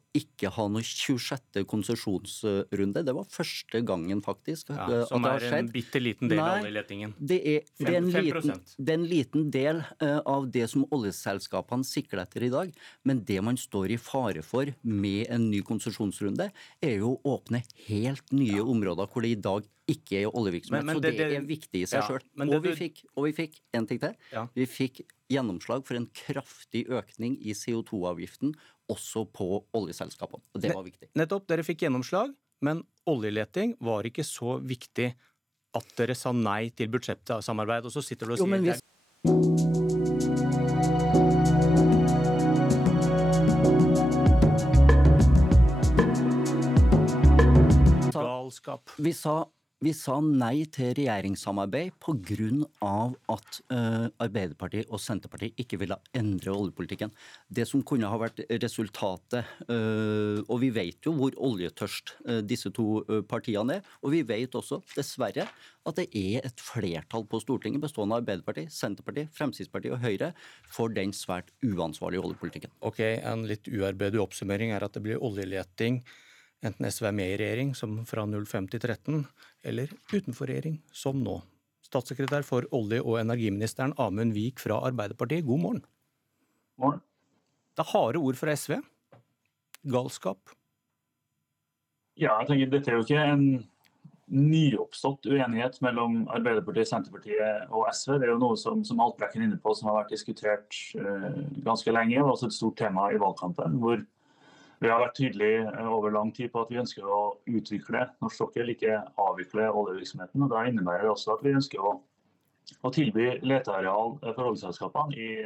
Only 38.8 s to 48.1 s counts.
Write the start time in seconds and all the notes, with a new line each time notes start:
39.25 C#2 C#3 E3 B3 C#4 D#4 F#4 B4 F#5, cabasa
39.43 cabasa
39.58 cabasa
39.74 cabasa
39.89 cabasa
40.05 cabasa
40.21 cabasa
40.37 cabasa
40.52 cabasa
40.68 cabasa
40.83 cabasa
40.99 cabasa
41.13 E3 B3 C#4 D#4 F#4, cabasa
41.30 cabasa
41.45 cabasa
41.62 cabasa
41.74 E3 B3 C#4 D#4 F#4 C#5, cabasa
41.92 high conga, cabasa
42.08 cabasa
42.24 cabasa
42.39 cabasa
42.55 cabasa
42.70 high conga, cabasa
42.86 low conga, cabasa
43.02 cabasa
43.18 cabasa
43.33 cabasa
43.48 high conga, cabasa
43.63 E3 B3 C#4 D#4 F#4, cabasa
43.80 low conga, cabasa
43.96 cabasa
44.12 cabasa
44.26 C#3 B3 D#4 E4 F#4, kick, cabasa
44.42 high conga, low conga, cabasa
44.58 cabasa
44.73 C#2, cabasa
44.89 cross-stick, cabasa
45.05 low conga, cabasa
45.19 C#2, kick, high conga, cabasa
45.35 low conga, cabasa
45.51 B1, kick, cabasa
45.68 cabasa
45.83 kick, cabasa
45.97 cross-stick, high conga, low conga, cabasa
46.15 cabasa
46.31 cabasa
46.46 cabasa
46.62 cabasa
46.77 kick, cabasa
46.92 high conga, low conga, cabasa
47.08 cabasa
47.23 C#2, cabasa
47.39 cross-stick, cabasa
47.55 low conga, cabasa
47.70 C#2, kick, high conga, cabasa
47.86 low conga, cabasa
48.02 cabasa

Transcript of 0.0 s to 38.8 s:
ikke ha noe 26. konsesjonsrunde. Det var første gangen, faktisk. Ja, som er en bitte liten del Nei, av oljeletingen. Det er, det, er liten, det er, en liten, del uh, av det som oljeselskapene sikler etter i dag. Men det man står i fare for med en ny konsesjonsrunde, er jo å åpne helt nye ja. områder hvor det i dag ikke i oljevirksomhet. Men, men det, så det, er viktig i seg ja, sjøl. Og, vi fikk, og vi fikk en ting til. Ja. Vi fikk gjennomslag for en kraftig økning i CO2-avgiften også på oljeselskapene. og Det var viktig. Nettopp. Dere fikk gjennomslag, men oljeleting var ikke så viktig at dere sa nei til budsjettsamarbeid, og så sitter du og sier jo, det er